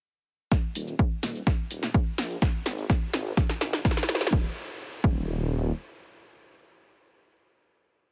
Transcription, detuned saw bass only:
0.75 D#1
1.23 D#1
1.71 D#1
2.18 A#1
2.66 G#1
3.13 G#1
3.61 G#1
4.09 F#1
4.33 D#1
5.04 D#1

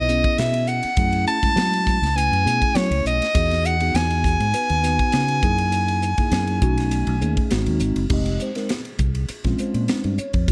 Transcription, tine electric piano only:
0.08 B3 C#4 E4 G#4
0.98 A3 C#4 E4 G#4
1.43 G#3 A3 C#4 E4
2.16 A3 C#4 E4 B4
2.45 A3 C#4 E4 G#4
3.34 B3 D#4 F#4 G#4
3.81 B3 D#4 F#4 G#4
4.54 B3 D#4 F#4 B4
4.83 B3 D#4 F#4 B4
5.44 A#3 D#4 E4 G#4
6.19 A#3 D#4 E4 G#4
6.62 A3 C#4 D#4 F#4
7.21 A3 C#4 D#4 G#4
7.51 G#3 C4 D#4 F#4
8.10 G#3 C4 D#4 G4 D#5
8.42 C5
8.56 G#3 C4 D#4 A#4
8.70 D#4 G4 G#4
9.45 G#3 C4 C#4 F4
9.59 G#3 C4 C#4 F4 C5
9.89 G#3 C4 C#4 D#4
10.19 C#4 F4 C#5
10.35 C#4 G4
10.48 G#3 C4 D#4 F4

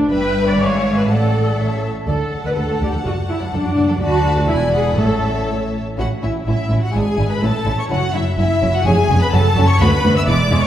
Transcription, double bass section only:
Already playing: D2
0.12 G1
0.60 G#1
1.09 A1
1.58 A1
2.08 D2
2.57 D2
2.81 D2
3.06 F#1
3.53 F#1
3.77 F#1
4.00 D2
4.48 E1
4.97 A1
5.99 A1
6.23 A1
6.47 A1
6.71 A1
6.95 G#1
7.18 G#1
7.42 A1
7.66 A1
7.90 F#1
8.14 F#1
8.38 F#1
8.61 F#1
8.85 F1
9.09 F1
9.33 F#1
9.57 F#1
9.80 D2
10.03 D2
10.27 E1
10.50 E1

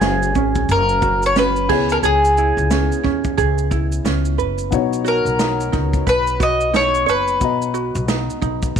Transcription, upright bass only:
Already playing: F#1
0.35 G#1
0.69 F#1
1.69 C#2
2.02 C#2
2.57 C#2
3.04 D#2
3.38 C#2
4.04 C#2
4.38 F#1
4.72 B1
5.25 B1
5.73 C#2
6.07 B1
7.07 F#1
7.41 B1
7.95 B1
8.42 B1

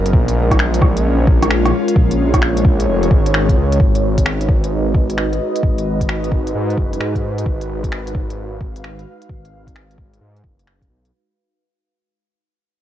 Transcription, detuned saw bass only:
Already playing: F#1
0.13 A#1
1.96 A#1
2.88 F1
3.11 G#1
3.57 C#2
3.80 G#1
5.63 G#1
6.55 G#2
6.77 F#1
7.00 G#2
7.46 G#1
9.30 G#1
10.21 G#2
10.44 F#1
10.90 B1

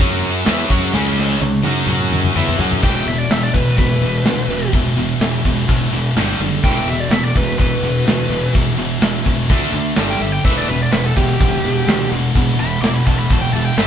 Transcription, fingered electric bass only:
0.00 F#2
0.47 E2
0.70 F#2
0.93 C#2
1.41 C#2
1.63 F#2
1.86 F#2
2.35 E2
2.59 F#2
2.83 E1
3.06 E1
3.30 E1
3.54 E1
3.77 E1
4.01 E1
4.24 D2
4.48 E1
4.72 E1
4.97 E1
5.20 E1
5.45 E1
5.69 E1
5.93 E1
6.16 G1
6.40 F#1
6.63 E1
6.86 E1
7.09 E1
7.35 E1
7.59 E1
7.83 E1
8.07 D2
8.29 E1
8.55 E1
8.77 E1
9.02 E1
9.26 E1
9.50 D2
9.73 D2
9.97 G1
10.21 G1
10.45 E1
10.69 E1
10.92 E1
11.16 E1
11.41 E1
11.64 E1
11.87 D2
12.12 E1
12.35 E1
12.59 E1
12.81 E1
13.06 E1
13.30 E1
13.53 E1
13.77 G1

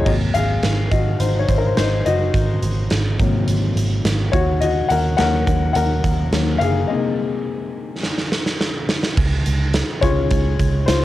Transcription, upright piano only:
0.05 C3 F#3 A#3 F#4 D#5
0.34 G#4 F5
0.91 F#4 D#5
1.20 D#4 C5
1.39 C#5
1.49 C5
1.58 A#4
1.67 C5
1.77 D#4 C5
2.06 F#4 D#5
3.20 C3 F#3 A#3
4.32 F#4 C#5
4.60 F#4 D#5
4.89 A#4 F#5
5.17 D#3 F#3 A#3 A#4 F#5
5.73 A#4 F#5
6.33 D#3 F#3 A#3
6.58 G#4 F5
6.87 C3 G#3 A#3 G#4 D#5
10.01 G#3 C#4 F4 C#5
10.86 F4 C5

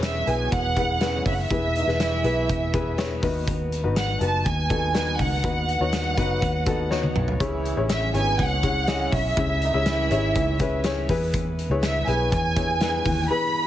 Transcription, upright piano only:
Already playing: E3 B3 E4 G#4 B4 C#5
0.27 B3 E4 G#4 B4
0.77 B3 E4 G#4 B4
1.01 B3 E4 G#4 B4
1.51 E3 B3 E4 G#4 B4
1.87 B3 E4 G#4 B4
2.24 B3 E4 G#4 B4
2.73 B3 E4 G#4 B4
2.98 B3 E4 G#4 C#5
3.22 D#3 B3 D#4 F#4 B4
3.84 B3 D#4 F#4 B4
4.21 B3 D#4 F#4 B4
4.70 B3 D#4 F#4 A4
4.94 B3 D#4 F#4 B4
5.19 D#3
5.43 B3 D#4 F#4 B4
5.81 B3 D#4 F#4 C#5
6.17 B3 D#4 F#4 B4
6.67 B3 D#4 F#4 A4
6.90 B3 D#4 F#4 C#5
7.40 C#3 C#4 E4 G#4 C#5
7.77 C#4 E4 G#4 C#5
8.14 C#4 E4 G#4 C#5
8.63 C#4 E4 G#4 C#5
8.88 C#4 E4 G#4 D#5
9.37 C#3 C#4 E4 G#4 E5
9.74 C#4 E4 G#4 E5
10.11 C#4 D#4 G#4 C#5
10.17 E4
10.60 C#4 E4 G#4 B4
10.85 C#4 E4 G#4 C#5
11.09 E3 B3 E4 G#4 B4
11.71 B3 E4 G#4 C#5
12.07 B3 E4 G#4 B4
12.56 B3 E4 G#4 C#5
12.81 B3 E4 G#4 B4
13.06 E3
13.30 B3 E4 G#4 B4

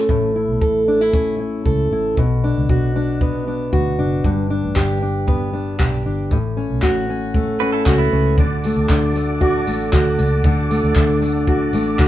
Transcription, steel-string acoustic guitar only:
Already playing: A3 C#4 A4
0.10 A2
0.36 E4
0.62 A4
0.88 D4
1.01 E4
1.13 C#4
1.38 E4
1.66 A4
1.92 E4
2.18 B2
2.44 D4
2.69 F#4
2.96 D4
3.21 B3
3.47 D4
3.73 F#4
3.99 D4
4.24 G2
4.50 D4
4.76 G4
5.02 D4
5.27 B3
5.53 D4
5.79 G4
6.06 D4
6.32 A2
6.57 C#4
6.83 F#4
7.09 C#4
7.35 A3
7.62 C#4
7.88 F#4
8.12 C#4
8.38 D3
8.65 A3
8.90 D4
9.16 A3
9.41 F#4
9.67 A3
9.93 F#4
10.18 D4
10.45 D3
10.70 A3
10.97 D4
11.22 A3
11.48 F#4
11.74 A3
12.00 F#4

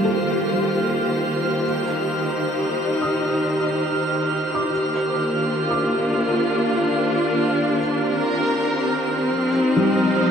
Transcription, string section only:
Already playing: D#3 A#3 F4 G4 C5
1.68 D#4
4.83 A#3
5.20 D4
5.31 F4
8.06 C4 A#4
9.32 F3
9.49 D#4
9.69 C5

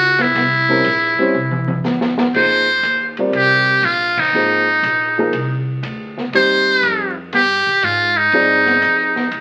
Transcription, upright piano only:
0.69 G3 C4 C#4 E4 A#4
1.19 G3 C4 C#4 E4 C5
2.35 F3 A#3 D#4 G#4 C5
3.18 G3 C4 F4 A#4 D5
4.34 F3 A#3 D#4 G#4 C5
5.18 F3 A#3 D#4 G#4 A#4
6.34 G3 C4 D#4 G4 C5
8.33 C4 D#4 F4 G#4 D5

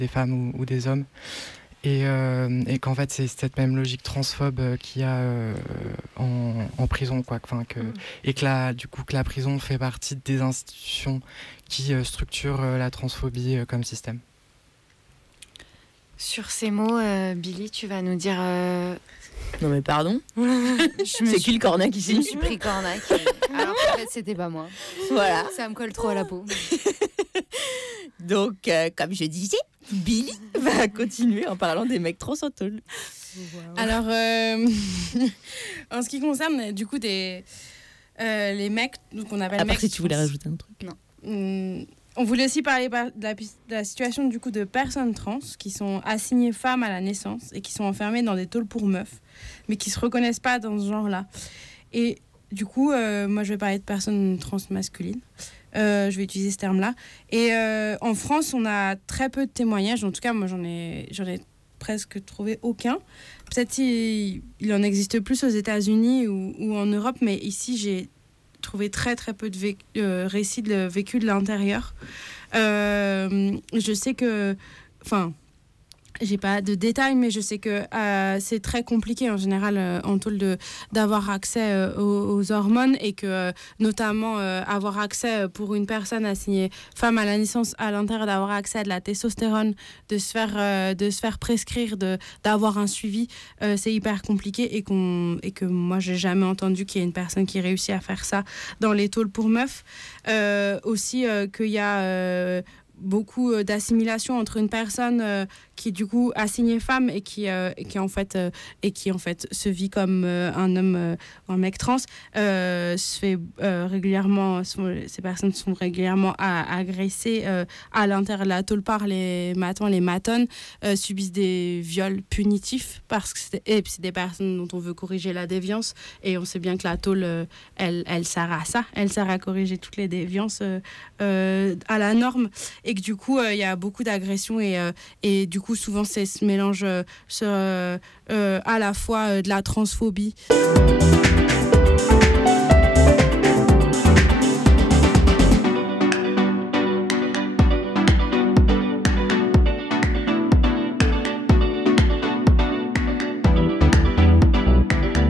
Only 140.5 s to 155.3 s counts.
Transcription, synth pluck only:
Already playing: B3 D4 E4 G4
140.76 B3 D4 E4 F#4
141.12 B3 D4 E4 G4
141.37 B3 D4 E4 G4
141.73 A3 C4 D4 G4
142.10 A3 C4 D4 F#4
142.34 A3 C4 D4 G4
142.71 A3 C4 D4 G4
143.07 A3 C4 D4 G4
143.32 A3 C4 D4 E4
143.68 A3 C4 D4 G4
144.05 A3 C4 D4 F#4
144.29 A3 C4 D4 G4
144.66 A3 C4 D4 G4
145.03 A3 C4 D4 G4
145.27 A3 C4 D4 G4
145.64 G3 B3 D4 F#4
146.00 G3 B3 D4 F#4
146.37 G3 B3 D4 F#4
146.74 G3 B3 D4 F#4
147.10 G3 B3 D4 F#4
147.59 G3 B3 D4 F#4
147.95 G3 B3 D4 E4
148.32 G3 B3 D4 F#4
148.69 G3 B3 D4 A4
149.05 G3 B3 D4 F#4
149.29 A3 B3 D4 F#4
149.91 A3 B3 D4 F#4
150.27 A3 B3 D4 E4
150.64 A3 B3 D4 E4
151.00 A3 B3 D4 A4
151.49 A3 B3 D4 F#4
151.86 A3 B3 D4 F#4
152.22 A3 B3 D4 F#4
152.59 A3 B3 D4 F#4
152.96 A3 B3 D4 F#4
153.44 G3 B3 D4 E4
153.81 G3 B3 D4 E4
154.17 G3 B3 D4 E4
154.54 G3 B3 D4 E4
154.90 G3 B3 D4 E4

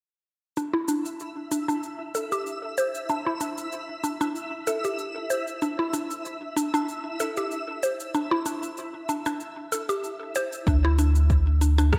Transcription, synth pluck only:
0.57 D4
0.74 E4
0.88 D4
1.51 D4
1.68 D4
2.15 A4
2.32 G4
2.78 C5
3.10 D4
3.27 E4
3.41 D4
4.04 D4
4.21 D4
4.67 A4
4.85 G4
5.30 C5
5.62 D4
5.79 E4
5.93 D4
6.56 D4
6.74 D4
7.20 A4
7.37 G4
7.83 C5
8.14 D4
8.31 E4
8.46 D4
9.09 D4
9.26 D4
9.72 A4
9.89 G4
10.36 C5
10.68 D4
10.85 E4
10.99 D4
11.61 D4
11.78 D4

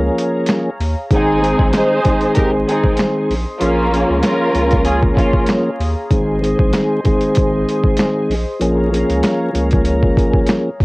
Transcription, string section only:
1.13 C4 D#4 G#4
1.73 D#4 G#4 C5
2.35 D#4 G4 A#4
2.68 C4 D#4 G#4
3.59 A#3 C#4 F4
4.24 C#4 F4 A#4
4.85 C#4 F4 G#4
5.16 A#3 C#4 F4

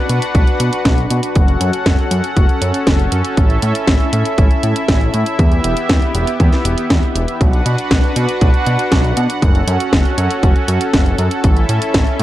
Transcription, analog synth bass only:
0.10 B2
0.35 B1
0.60 B2
0.85 B1
1.10 B2
1.36 F#1
1.61 F#2
1.86 F#1
2.11 F#2
2.37 F#1
2.62 F#2
2.87 F#1
3.12 F#2
3.37 A1
3.63 A2
3.88 A1
4.13 A2
4.38 A1
4.63 A2
4.89 A1
5.14 A2
5.39 E2
5.64 E1
5.90 E2
6.15 E1
6.40 E2
6.65 E1
6.90 E2
7.15 E1
7.41 B1
7.66 B2
7.91 B1
8.16 B2
8.42 B1
8.67 B2
8.92 B1
9.17 B2
9.42 F#1
9.67 F#2
9.93 F#1
10.18 F#2
10.43 F#1
10.68 F#2
10.94 F#1
11.19 F#2
11.44 A1
11.69 A2
11.94 A1

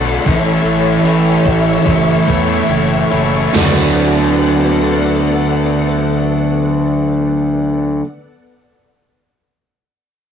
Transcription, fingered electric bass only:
Already playing: B1
0.27 A1
0.65 A1
1.03 A1
1.45 A1
1.86 F#1
2.27 E2
2.69 F#1
3.12 F#1
3.55 D2

